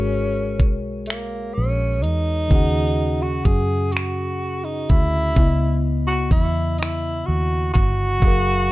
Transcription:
Already playing: G#1 G#3 C#4 F#4 G#4 A#4 C#5
0.60 B1, kick, closed hi-hat
1.06 A#3, closed hi-hat
1.10 finger snap
1.54 A#1 C#4
2.02 E2 D#4, closed hi-hat
2.48 D#2 C#3 C#4, kick, closed hi-hat
2.52 F#4 G#4 F#5
3.22 F#4
3.45 F#2 G#4, kick, closed hi-hat
3.92 F#4, closed hi-hat
3.97 finger snap
4.65 D#4
4.89 D2 E4, kick, closed hi-hat
5.34 C#2 C#3 B3, kick, closed hi-hat
5.39 E4 D#5
6.07 F#4
6.31 E2 E4, kick, closed hi-hat
6.78 E4, closed hi-hat
6.83 finger snap
7.26 D#2 F#4
7.74 G1 F#4, kick, closed hi-hat
8.19 F#1 F#3 F5, kick, closed hi-hat
8.25 G#4 A#4

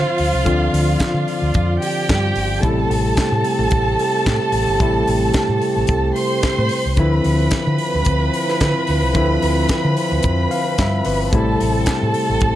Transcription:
Already playing: D3 F3 C4 F4 C5 F5
0.18 D2, open hi-hat
0.34 C2
0.45 D2 D3 F3 C4 F4 D5, kick, closed hi-hat
0.73 D2, open hi-hat
1.00 kick, snare, clap, closed hi-hat
1.14 D3
1.28 open hi-hat
1.42 D2
1.54 F2, kick, closed hi-hat
1.81 G4 G5, open hi-hat
2.09 G2, kick, snare, clap, closed hi-hat
2.35 G1, open hi-hat
2.61 A1 C3 G3 A3 C4 E4 G4 A4 A5, kick, closed hi-hat
2.90 A1, open hi-hat
3.17 kick, snare, clap, closed hi-hat
3.32 A2
3.44 open hi-hat
3.59 A1
3.71 A1, kick, closed hi-hat
3.99 open hi-hat
4.26 A2, kick, snare, clap, closed hi-hat
4.52 A1, open hi-hat
4.67 G1
4.79 A1 C3 G3 A3 E4, kick, closed hi-hat
5.07 A1, open hi-hat
5.34 muted fingered electric bass stroke, kick, snare, clap, closed hi-hat
5.49 A2
5.61 open hi-hat
5.76 A1
5.87 C2, kick, closed hi-hat
6.15 C5 C6, open hi-hat
6.43 kick, snare, clap, closed hi-hat
6.58 A2
6.69 open hi-hat
6.85 C2
6.96 D2 D3 F3 C4 E4 B4 B5, kick, closed hi-hat
7.24 D2, open hi-hat
7.51 kick, snare, clap, closed hi-hat
7.67 D3
7.78 open hi-hat
7.94 D2
8.05 D2, kick, closed hi-hat
8.33 open hi-hat
8.48 snare
8.61 D3, kick, snare, clap, closed hi-hat
8.87 D2, open hi-hat
9.02 C2
9.13 D2 D3 F3 C4 E4, kick, closed hi-hat
9.42 D2, open hi-hat
9.69 kick, snare, clap, closed hi-hat
9.85 D3
9.97 open hi-hat
10.12 D2
10.23 F2, kick, closed hi-hat
10.51 F5, open hi-hat
10.78 G2 E5, kick, snare, clap, closed hi-hat
11.05 G1 B4, open hi-hat
11.32 A1 C3 G3 A3 E4 G4 A4 A5, kick, closed hi-hat
11.60 A1, open hi-hat
11.86 kick, snare, clap, closed hi-hat
12.03 A2
12.14 open hi-hat
12.30 A1
12.41 A1, kick, closed hi-hat

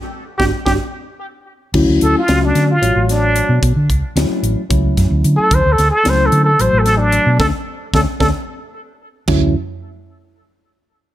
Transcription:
0.38 G1 D4 F#4 G4, kick, snare
0.66 G1 D4 F#4 G4, kick, snare
1.74 D2 F#3 A3 C#4 E4, kick, crash
1.88 D2
2.01 D2 A4, closed hi-hat
2.18 F4
2.28 C#2 F#3 A3 C#4 F#4, snare, closed hi-hat
2.45 D4
2.55 D3, snare, closed hi-hat
2.71 F4
2.82 A1 F#3 A3 F#4 C#5, closed hi-hat
2.96 A1
3.09 D4, snare, closed hi-hat
3.36 closed hi-hat
3.49 B2
3.63 B2, kick, closed hi-hat
3.76 D3
3.89 C#2, kick, closed hi-hat
4.03 muted fingered electric bass stroke
4.16 D2 F#3 A3 C#4 E4, snare, closed hi-hat
4.43 A1, closed hi-hat
4.57 muted fingered electric bass stroke
4.69 C#2 F#3 A3 C#4 E4, kick, closed hi-hat
4.97 F#2, kick, snare, closed hi-hat
5.10 D2
5.24 D3, closed hi-hat
5.37 A4, muted fingered electric bass stroke
5.51 D2 C5, kick, closed hi-hat
5.66 D2
5.72 A4
5.78 D2, snare, closed hi-hat
5.91 A4
6.04 C#2 F#3 A3 C#4 E4, snare, closed hi-hat
6.09 C5
6.26 A4
6.32 D3, closed hi-hat
6.44 A4
6.59 A1 F#3 A3 F#4 C5 C#5, closed hi-hat
6.73 A1
6.79 A4
6.86 snare, closed hi-hat
6.98 D4
7.12 closed hi-hat
7.26 B2
7.39 D2 A3 C#4 D4 A4, kick, snare
7.93 D2 A3 C#4 D4 A4, kick, snare
8.20 D2 A3 C#4 D4 A4, kick, snare
9.28 D2 F#3 A3 C#4 E4, kick, floor tom, china

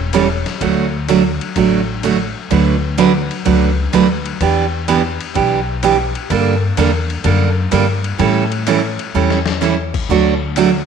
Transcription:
Already playing: E1
0.13 E3 G3 C#4 E4 A4, hi-hat pedal, ride
0.46 snare, ride
0.61 D2 D3 F#3 A3 D4 F#4, kick, ride
1.09 D3 F#3 A3 D4 F#4, hi-hat pedal, ride
1.41 ride
1.56 A1 D3 F#3 A3 D4 F#4, kick, ride
2.03 D3 F#3 A3 D4 F#4, hi-hat pedal, ride
2.50 D2 D3 F#3 A3 D4 F#4 B4, kick, ride
2.98 D3 F#3 A3 D4 F#4 B4, hi-hat pedal, ride
3.31 ride
3.45 C#2 D3 F#3 A3 D4 F#4 B4, kick, ride
3.93 D2 D3 F#3 A3 D4 F#4 B4, hi-hat pedal, ride
4.26 ride
4.41 E2 E3 B3 D4 G4, kick, ride
4.88 E3 B3 D4 G4, hi-hat pedal, ride
5.21 ride
5.34 B1 E3 B3 D4 G4, kick, ride
5.83 E3 B3 D4 G4, hi-hat pedal, ride
6.15 ride
6.30 G2 D3 G3 A#3 D4 A4, kick, ride
6.77 E2 D3 G3 A#3 D4 A4, hi-hat pedal, ride
7.10 ride
7.24 F#2 D3 G3 A#3 D4 A4, kick, ride
7.71 G2 D3 G3 A#3 D4 A4, hi-hat pedal, ride
8.04 ride
8.18 A2 E3 G3 C#4 E4 A4, kick, ride
8.52 ride
8.67 E3 G3 C#4 E4 A4, hi-hat pedal, ride
8.99 ride
9.14 E2 E3 G3 C#4 E4 A4
9.30 snare
9.46 snare
9.61 E3 G3 C#4 E4 A4, snare, hi-hat pedal
9.94 kick, crash
10.09 D2 D3 F#3 A3 D4 F#4, kick
10.56 D3 F#3 A3 D4 F#4, hi-hat pedal, ride

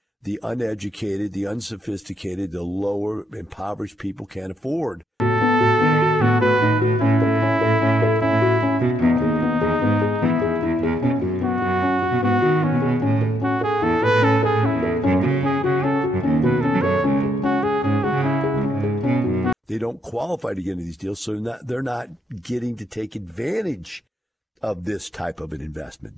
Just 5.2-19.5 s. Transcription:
Already playing: A4
5.20 A2 F#4
5.41 B3
5.61 A2 F#4
5.80 D#3 B3
6.02 F#4
6.20 A2 B3 F#4
6.41 A2 F#4 B4
6.61 A2 D#4
6.81 A2 F#4
7.01 A2 C#4 E4
7.14 C#4
7.21 A2 A4
7.42 C#4
7.61 A2 A4
7.81 A2 C#4
8.02 A4
8.21 C#4 E4
8.31 A2
8.42 F#4
8.62 C#4
8.81 B2 F#4
9.01 E2 B3 D#4
9.21 D#2 G#4
9.42 B3
9.61 E2 G#4
9.82 G#2 B3
10.02 G#4
10.22 E3 B3 E4
10.42 E2 G#4
10.62 E2 E4
10.82 E2 G#4
11.02 B2 C#4
11.22 F#2 F#4
11.41 B3 F#4
11.62 F#2 F#4
11.82 C#4
12.02 F#4
12.11 B2
12.22 G#2 B3 F#4
12.42 D#3 F#4
12.62 B3 C#4
12.73 B2
12.82 B2 G#4
13.02 A2 C#4
13.21 A4
13.41 C#4 F#4
13.61 G#4 A4
13.82 E2 E4 A4
14.02 A2 A4 B4
14.14 A2
14.22 C#4 A4
14.43 G#4 A4
14.54 A2
14.63 C#4 E4
14.74 E2
14.83 A4
15.03 F#2 C#4
15.23 C#3 F#4
15.43 C#4 G#4
15.64 C#3 F#4
15.83 C#4 A4
16.04 F#4
16.14 F#2
16.23 D#2 C#4
16.43 B2 F#4 B4
16.61 C#4 A4
16.74 F#3
16.81 F#2 A4 C#5
17.04 C#2 C#4
17.23 G#4
17.43 C#4 F#4
17.63 G#4
17.83 G#2 C#4 G#4
18.03 C#2 F#4 G#4
18.14 C#3
18.23 C#4 E4
18.44 G#4
18.54 C#2
18.63 C#4
18.74 G#2
18.83 G#4
19.03 B2 C#4
19.24 F#2 D#4 F#4
19.44 B3 F#4

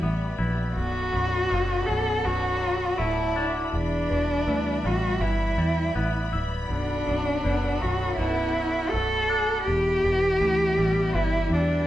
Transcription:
Already playing: E3 G3 G4 D5 E5 B5
0.02 A1 B3
0.39 A#1 E4
0.74 B0 B1 F#4 A4 F#5
1.13 B0 F#2
1.49 F#1 B2
1.86 B0 F#3 A4
2.24 B0 B2 F#4
2.61 F#3
2.98 D1 A3 E4
3.36 D4
3.72 E1 E2 G3 D4 E5
4.10 E1 B2
4.47 D2 E3
4.84 A1 G3 F#4
5.20 G1 E3 E4
5.57 E2 G3
5.95 A1 B3
6.33 D1 E4
6.69 B0 B1 D4 A4 F#5
7.06 B0 F#2
7.44 F#1 B2
7.80 B0 F#3 F#4
8.16 B0 B2 E4
8.56 F#3
8.90 A3 A4
8.94 B0
9.29 D4
9.63 E2 G4 E5
9.67 E1
10.04 E1 B2
10.41 D2 E3
10.78 A1 G3
11.14 G1 E3 E4
11.50 E2 G3 D4

